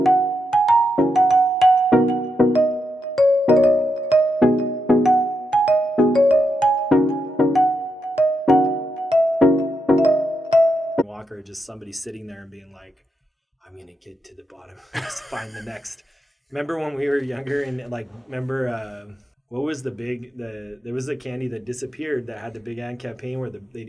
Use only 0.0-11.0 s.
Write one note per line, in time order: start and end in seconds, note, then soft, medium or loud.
0.06 0.54 F#5 loud
0.53 0.66 G#5 loud
0.69 1.12 A#5 loud
0.98 1.17 C#4 medium
0.98 1.17 E4 medium
0.98 1.17 F#4 medium
0.98 1.17 A#4 medium
1.16 1.29 F#5 loud
1.31 1.59 F#5 loud
1.62 2.58 F#5 loud
1.92 2.11 B3 loud
1.92 2.11 D#4 medium
1.92 2.11 F#4 medium
1.92 2.11 A#4 loud
2.39 2.57 B3 medium
2.39 2.57 D#4 medium
2.39 2.58 F#4 medium
2.39 2.58 A#4 medium
2.55 3.19 D#5 medium
3.18 3.46 C#5 loud
3.48 3.67 B3 medium
3.48 3.67 D#4 medium
3.48 3.67 F#4 medium
3.48 3.67 A#4 medium
3.48 3.56 D#5 loud
3.57 3.63 C#5 medium
3.64 4.08 D#5 medium
4.12 5.08 D#5 loud
4.42 4.61 B3 loud
4.42 4.61 D#4 medium
4.42 4.61 F#4 medium
4.42 4.61 G#4 loud
4.89 5.07 B3 medium
4.89 5.07 D#4 medium
4.89 5.07 F#4 medium
4.89 5.07 G#4 medium
5.06 5.54 F#5 loud
5.53 5.66 G#5 loud
5.68 6.16 D#5 loud
5.98 6.17 B3 medium
5.98 6.17 D#4 medium
5.98 6.17 F#4 medium
5.98 6.17 G#4 medium
6.15 6.30 C#5 medium
6.31 6.62 D#5 medium
6.62 7.58 G#5 loud
6.91 7.11 C#4 loud
6.91 7.11 D#4 medium
6.91 7.11 F#4 medium
6.91 7.11 A#4 loud
7.39 7.57 C#4 medium
7.39 7.57 D#4 medium
7.39 7.57 F#4 medium
7.39 7.57 A#4 medium
7.55 8.19 F#5 medium
8.18 8.50 D#5 medium
8.48 8.67 C#4 medium
8.48 8.67 D#4 medium
8.48 8.67 F#4 medium
8.48 8.67 A#4 medium
8.48 9.13 F#5 loud
9.12 9.70 E5 medium
9.41 9.61 C#4 loud
9.41 9.61 E4 medium
9.41 9.61 F#4 medium
9.41 9.61 A#4 loud
9.89 10.07 C#4 medium
9.89 10.07 E4 medium
9.89 10.07 F#4 medium
9.89 10.07 A#4 medium
9.98 10.05 E5 medium
10.05 10.53 D#5 loud
10.53 11.02 E5 loud
10.98 11.02 C#4 medium
10.98 11.02 E4 medium
10.98 11.02 F#4 medium
10.98 11.02 A#4 medium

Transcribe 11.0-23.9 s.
Wonka just somebody sitting there and being like i'm gonna get to the bottom find the next. Remember when we were younger and like remember uh what was the big the there was a candy that disappeared that had the big ad campaign where the, they'd